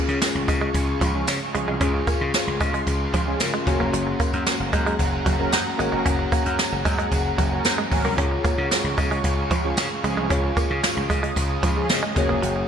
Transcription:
Already playing: G#3 C#4 F4 G#4 F5 C#6
0.08 C#3, closed hi-hat
0.21 muted clean electric guitar stroke, snare, closed hi-hat, tambourine
0.35 C#2
0.48 C#3 G#3, kick, closed hi-hat, tambourine
0.61 G#3
0.73 C#2 C#3 G#3, kick, closed hi-hat, tambourine
0.78 C#4
1.01 C#2 F3, kick, closed hi-hat, tambourine
1.14 F3 C#4 G#4
1.27 C#3, muted clean electric guitar stroke, snare, closed hi-hat, tambourine
1.54 C#2 F3 G#3 C#4 G#4, closed hi-hat
1.68 C2 G#3
1.80 C#2 C#3 G#3 C#4 F4 G#4 C6, kick, closed hi-hat, tambourine
1.94 muted clean electric guitar stroke
2.07 G#3 A#3 C#4, kick, closed hi-hat, tambourine
2.21 C#3
2.34 muted clean electric guitar stroke, snare, closed hi-hat, tambourine
2.47 C#2
2.60 C#3 G#3, kick, closed hi-hat, tambourine
2.74 G#3, closed hi-hat
2.86 C#2 C#3 G#3 C#4, kick, closed hi-hat, tambourine
3.14 C#2 F3, kick, closed hi-hat, tambourine
3.27 F3 C#4 G#4
3.40 C#3 C#4 F4 A#4, snare, closed hi-hat, tambourine
3.54 G#3
3.65 F#1 F#3 A#3 C#4 F#4 G#4 A#4 C#5 F#5 A#5, muted clean electric guitar stroke, kick, closed hi-hat, tambourine
3.71 F#3
3.80 F1 A#3
3.93 F#1 F#3, closed hi-hat, tambourine
4.07 muted clean electric guitar stroke
4.20 A#3, kick, closed hi-hat, tambourine
4.33 F#2, closed hi-hat
4.46 muted clean electric guitar stroke, snare, closed hi-hat, tambourine
4.60 F#1
4.73 F#2 G#3, kick, closed hi-hat, tambourine
4.86 G#3, closed hi-hat
4.99 F#1 F#3 C#4 F#4, kick, closed hi-hat, tambourine
5.26 F#1 F#3, kick, closed hi-hat, tambourine
5.39 F#3 C#4 A#4
5.52 F#2, muted clean electric guitar stroke, snare, closed hi-hat, tambourine
5.78 G#1 F#3 G#3 A#3 C#4 F#4 G#4 A#4 C#5, closed hi-hat, tambourine
5.82 C#4
5.92 F1 G#3
6.04 F#1 F#3 C#4, kick, closed hi-hat, tambourine
6.10 F#4
6.19 muted clean electric guitar stroke
6.32 A#3, kick, closed hi-hat, tambourine
6.46 F#2, closed hi-hat
6.59 muted clean electric guitar stroke, snare, closed hi-hat, tambourine
6.72 F#1
6.85 F#2 G#3, kick, closed hi-hat, tambourine
6.99 G#3, closed hi-hat
7.11 F#1 F#3 C#4 F#4, kick, closed hi-hat, tambourine
7.38 F#1 F#3, kick, closed hi-hat, tambourine
7.52 F#3 C#4 A#4
7.65 F#2, snare, closed hi-hat, tambourine
7.78 G#3
7.91 G#1 F#3 C#4 F#4 A#4, muted clean electric guitar stroke, kick, open hi-hat, tambourine
8.05 C2 A#3
8.17 C#2 C#3 G#3 C#4 F4 G#4 C#5 F5 C#6, kick, closed hi-hat
8.22 C#4
8.31 muted clean electric guitar stroke
8.45 A#3, kick, closed hi-hat, tambourine
8.58 C#3
8.71 muted clean electric guitar stroke, snare, closed hi-hat, tambourine
8.84 C#2
8.98 C#3 G#3, kick, closed hi-hat, tambourine
9.11 G#3, closed hi-hat
9.24 C#2 C#3 G#3 C#4, kick, closed hi-hat, tambourine
9.51 C#2 F3, kick, closed hi-hat, tambourine
9.64 F3 C#4 G#4
9.77 C#3, muted clean electric guitar stroke, snare, closed hi-hat, tambourine
10.03 C#2 F3 G#3 C#4 G#4, closed hi-hat, tambourine
10.17 C2 G#3
10.29 C#2 C#3 G#3 C#4 F4 G#4 C#5 D#6, kick, closed hi-hat, tambourine
10.44 muted clean electric guitar stroke
10.56 G#3 A#3 C#4, kick, closed hi-hat, tambourine
10.70 C#3
10.83 muted clean electric guitar stroke, snare, closed hi-hat, tambourine
10.97 C#2
11.10 C#3 G#3, kick, closed hi-hat, tambourine
11.23 G#3, closed hi-hat
11.36 C#2 C#3 G#3 C#4, kick, closed hi-hat, tambourine
11.63 C#2 F3, kick, closed hi-hat, tambourine
11.76 F3 C#4 G#4
11.89 C#3 F4 G#4 D#5, snare, closed hi-hat, tambourine
12.03 G#3
12.15 F#1 C#3 F#3 A#3 C#4 F#4 G#4 C#5 F#5 A#5, muted clean electric guitar stroke, kick, closed hi-hat, tambourine
12.29 F1 A#3
12.42 F#1 F#3, closed hi-hat, tambourine
12.56 muted clean electric guitar stroke

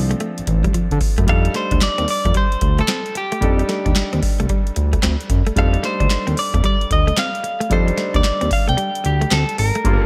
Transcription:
Already playing: C2 F3 C4 D4 A4
0.11 A3, closed hi-hat
0.20 A3, closed hi-hat
0.38 A1, closed hi-hat
0.47 A1, muted clean electric guitar stroke, kick, closed hi-hat
0.64 G3, kick, closed hi-hat
0.74 F3, kick, closed hi-hat
0.91 D3, kick, closed hi-hat
1.01 muted clean electric guitar stroke, kick, open hi-hat
1.18 F#2 A3, kick, closed hi-hat
1.27 F2 G3 D4 D#4 A4 F5, kick, closed hi-hat
1.45 muted clean electric guitar stroke, closed hi-hat
1.54 A3 C5, snare, closed hi-hat
1.71 D2 D4, kick, closed hi-hat
1.81 D5, snare, clap, closed hi-hat
1.98 D#2 C4, closed hi-hat
2.08 D5, muted clean electric guitar stroke, open hi-hat
2.25 F2 A3, kick, closed hi-hat
2.34 G3 C5, kick, closed hi-hat
2.52 closed hi-hat
2.61 D2, muted clean electric guitar stroke, kick, closed hi-hat
2.78 A3 A4, closed hi-hat
2.88 C4, snare, clap, closed hi-hat
3.06 closed hi-hat
3.15 G4, muted clean electric guitar stroke, closed hi-hat
3.32 A3, closed hi-hat
3.41 F2 G3 D4 D#4 A4, kick, closed hi-hat
3.59 muted clean electric guitar stroke, closed hi-hat
3.69 A3, snare, closed hi-hat
3.86 D#2 D4, kick, closed hi-hat
3.95 snare, clap, closed hi-hat
4.13 D#2 C4, closed hi-hat
4.23 muted clean electric guitar stroke, kick, open hi-hat
4.40 C2 A3, closed hi-hat
4.49 G3, kick, closed hi-hat
4.67 closed hi-hat
4.76 D2, muted clean electric guitar stroke, closed hi-hat
4.93 A3, kick, closed hi-hat
5.03 D2 C4, snare, clap, closed hi-hat
5.21 closed hi-hat
5.30 F#2, muted clean electric guitar stroke, kick, closed hi-hat
5.47 A3, closed hi-hat
5.56 F2 G3 D4 D#4 A4 F5, kick, closed hi-hat
5.73 muted clean electric guitar stroke, closed hi-hat
5.83 A3 C5, snare, closed hi-hat
6.00 D2 D4, kick, closed hi-hat
6.10 snare, clap, closed hi-hat
6.27 D#2 C4, closed hi-hat
6.37 D5, muted clean electric guitar stroke, open hi-hat
6.54 F2 A3, kick, closed hi-hat
6.64 G3 D5, kick, closed hi-hat
6.81 closed hi-hat
6.91 D2 D#5, muted clean electric guitar stroke, kick, closed hi-hat
7.07 A3, closed hi-hat
7.17 C4 F5, snare, clap, closed hi-hat
7.35 closed hi-hat
7.44 muted clean electric guitar stroke, closed hi-hat
7.60 A3, closed hi-hat
7.70 F2 G3 D4 D#4 A4 C5, kick, closed hi-hat
7.88 muted clean electric guitar stroke, closed hi-hat
7.97 A3, snare, closed hi-hat
8.14 D#2 D4 D5, kick, closed hi-hat
8.24 snare, clap, closed hi-hat
8.41 D#2 C4, closed hi-hat
8.51 F5, muted clean electric guitar stroke, kick, open hi-hat
8.68 C2 A3 G5, closed hi-hat
8.77 G3, closed hi-hat
8.95 closed hi-hat
9.04 D2 G4, muted clean electric guitar stroke, closed hi-hat
9.21 A3, closed hi-hat
9.31 D2 C4 A4, snare, clap, closed hi-hat
9.49 closed hi-hat
9.58 G#1 A#4, muted clean electric guitar stroke, open hi-hat
9.75 A3, closed hi-hat
9.84 G1 G3 A#3 D4 F4 A4, kick, closed hi-hat
9.93 A#4
9.99 A4, muted clean electric guitar stroke

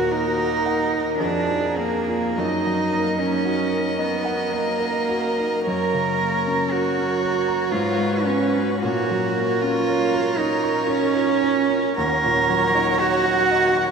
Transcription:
Already playing: D#2 A#2 A#3 F#4 A#4
0.11 A#3 D#4
0.38 A#4
0.66 F#5
0.93 A#4
1.19 F2 D4 G#4
1.48 F3
1.78 A#3
2.09 F4
2.38 F#2 D#4 A#4 D#5
2.66 F#3
2.93 A#3
3.19 C#4 D#4
3.45 F#4
3.71 A#4
3.98 B3 D#5
4.25 F#5
4.52 A#3 D#5
4.79 A#4
5.09 F#4
5.39 D#4
5.66 F#2 A#4 C#5
5.94 C#3
6.21 A#3
6.47 C#4
6.71 F#4 A#4
6.98 C#4
7.23 C#5
7.48 A#5
7.71 G#2 F4 B4
7.98 G#3
8.25 B3 C#4
8.55 C#4
8.82 A#2 F#4 A#4 C#5
9.11 F#3
9.36 A#3
9.62 C#4 F4
9.88 C#5
10.14 A#4
10.38 D#4 C#5
10.63 C#6
10.87 C#4 C#5
11.13 A#4
11.41 C#5
11.70 C#4
11.97 D#2 A#4 C#5 F#5
12.24 A#2
12.49 F#3
12.75 D#4
13.00 F#4 C#5
13.25 F#4
13.51 D#5
13.76 C#6

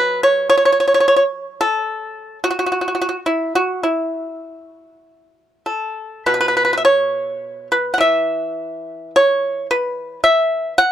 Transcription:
Already playing: B2 F#3 B4
0.23 C#5
0.50 C#5
0.57 C#5
0.65 C#5
0.72 C#5
0.80 C#5
0.88 C#5
0.94 C#5
1.00 C#5
1.08 C#5
1.16 C#5
1.61 A4
2.44 F#4
2.51 F#4
2.59 F#4
2.66 F#4
2.72 F#4
2.81 F#4
2.88 F#4
2.95 F#4
3.01 F#4
3.09 F#4
3.26 E4
3.55 F#4
3.83 E4
5.66 A4
6.26 B2 B4
6.34 B4
6.41 B4
6.48 B4
6.57 B4
6.65 B4
6.73 B4
6.77 E5
6.85 C#5
7.72 B4
7.94 F#5
7.98 E3 E5
9.16 C#5
9.71 B4
10.24 E5
10.78 F#5

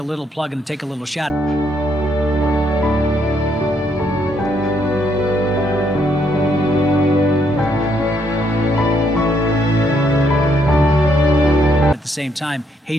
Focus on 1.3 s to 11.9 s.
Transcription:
Already playing: D2 F#3 A3 D4 F#4 A4 D5 F#5
1.63 D4
2.02 F#4 A4 D5
2.42 A4 C#5 F#5 A5
2.83 A2 D4 D5 B5
3.23 D4 E4
3.60 F#1 F#2 D4 F#4
3.99 C#4 A4 C#5 A5
4.39 G1 G2 F#3 B3 D4 G4 B4 D5 G5
4.78 D4 F#4
5.17 B3 F#4 A4
5.56 G4 B4 E5
5.95 D3 F#3 A3 D4 F#4 B4 D5 F#5
6.34 G3 D4
6.74 D4 F#4 F#5
7.16 B4 D5
7.57 A1 A2 E3 C#4 E4 A4 C#5 E5 G5
7.98 C#4
8.37 B3 E4
8.77 A4 D5 B5
9.15 E3 A3 C#4 A4 C#5 E5 C#6
9.53 C#4
9.90 C#2 C#3 E4 G4
10.28 A4 D5 B5
10.66 D2 D3 F#3 D4 F#4 A4 D5 A5
11.04 C#4 D4
11.43 B3 E4 F#4
11.81 D4 A4 B4 G5

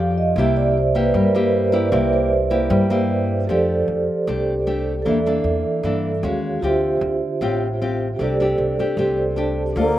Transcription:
Already playing: F2 F3 F4 G4 D5
0.00 F5
0.18 D#5
0.36 C2 C3 A#3 E4 G4 E5
0.57 D5
0.78 C5
0.95 A#3 E4 G4 B4
1.14 G2 G3 A#4
1.34 A#3 E4 G4 B4
1.56 C5
1.72 A#3 E4 G4 D5
1.92 C2 C3 A#3 E4 G4 E5
2.13 C5
2.50 A#3 E4 G4
2.70 G2 G3
2.90 A#3 E4 G4
3.45 F2 G4 A4
3.49 F3 A3 D4 G4 C5 D5
3.88 F2
4.27 C2 C3 A3 D4 G4
4.67 A3 D4 G4
5.02 E2 E3 A#3 D4 A4
5.06 D5 E5
5.26 A#3 D4 A4
5.44 E2
5.83 G2 E3 A#3 D4 A4
6.22 D#2 G#3 C#4 F#4 G#4 C#5 F5
6.60 D2 D3 C4 F4 G4 C5
6.64 G4 E5
7.01 D2
7.41 A1 A2 C4 F4 G4
7.82 C4 F4 G4
8.16 C2 A3 G4 A4
8.20 C3 D4 G4 C5 D5
8.40 A3 D4 G4
8.58 C2
8.79 A3 D4 G4
8.97 C2 C3 A3 D4 G4
9.15 G4 A4 C5 D5
9.36 A3 D4 G4 A5
9.73 D2 D3 A#3 D4 F4 A4
9.77 A#3 C5 D5

